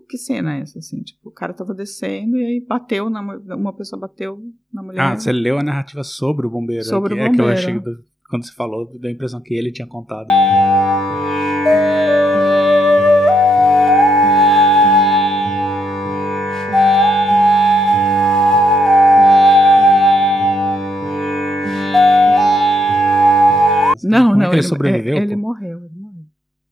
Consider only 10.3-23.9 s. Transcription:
Already playing: G2 D3 G3 G5
10.50 G2
11.10 D3
11.65 D#5
11.71 G3
12.08 D5
12.33 G3
12.97 G2
13.28 F#5
13.57 D3
13.88 G#5
14.22 G3
14.82 G3
15.45 G2
16.05 D3
16.68 G3
16.73 G5
16.95 G#5
17.27 G3 G#5
17.86 G#5
17.93 G2
18.53 D3
18.86 G5
19.16 G3
19.77 G3
20.39 G2
21.01 D3
21.64 G3
21.94 F#5
22.27 G3
22.37 G#5
22.59 G#5
22.88 G2
23.50 D3

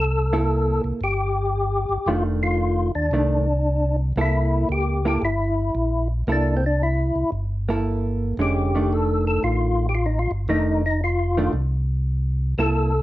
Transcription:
Already playing: C2
0.00 A4
0.33 A#3 E4 A4
0.84 C2
1.01 G1 G4
1.89 G1
2.06 F1 D#3 A3 D4 F4
2.43 F4
2.95 D#2 D4
3.11 C2 D#3 A3 D4
4.16 C2 A#3 E4 A4
4.21 E4
4.69 C#2 G4
5.05 A#3 E4 G4 A4
5.22 G1 E4
5.75 A#1
6.27 C2 A#3 E4 A4
6.32 D4
6.57 C4
6.66 D4
6.83 E4
7.16 C2
7.32 G1
7.69 A#3 E4 A4
8.38 F1 D3 G#3 C#4
8.42 G4
8.75 D#3 A3 D4
8.93 A4
9.27 A4
9.43 A1 F4
9.89 G4
9.95 F4
10.06 D#4
10.19 F4
10.31 G1
10.48 F1 D#3 A3 D4 D#4
10.86 D#4
11.04 F4
11.37 D#3 A3 D4
11.53 C2
12.58 C2 A#3 E4 A4

